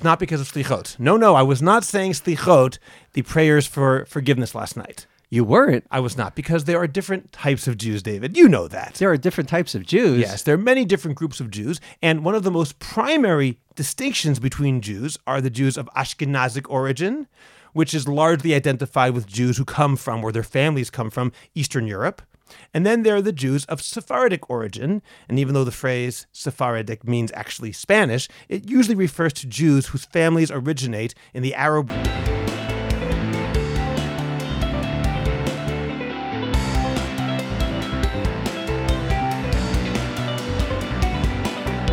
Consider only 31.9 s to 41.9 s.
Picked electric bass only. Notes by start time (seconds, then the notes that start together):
31.94 A1
32.16 E2
32.27 G1
32.68 A1
33.01 A1
33.22 A2
33.44 A1
33.55 D2
33.97 D2
34.18 D3
34.50 C2
34.72 C2
34.92 D2
35.14 A1
35.26 C2
35.67 D2
36.54 C2
36.97 C2
37.18 C3
37.50 A1
37.71 A1
37.92 C2
38.14 G2
38.25 A1
38.69 C2
39.01 C2
39.21 C3
39.43 C2
39.53 B1
39.97 B1
40.18 B2
40.48 F#1
40.71 F#1
40.91 B1
41.13 D2
41.24 F#1
41.66 B1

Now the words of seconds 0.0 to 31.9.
not because of slichot. No, no, I was not saying slichot, the prayers for forgiveness last night. You weren't. I was not, because there are different types of Jews, David. You know that. There are different types of Jews. Yes, there are many different groups of Jews, and one of the most primary distinctions between Jews are the Jews of Ashkenazic origin, which is largely identified with Jews who come from, or their families come from, Eastern Europe. And then there are the Jews of Sephardic origin, and even though the phrase Sephardic means actually Spanish, it usually refers to Jews whose families originate in the Arab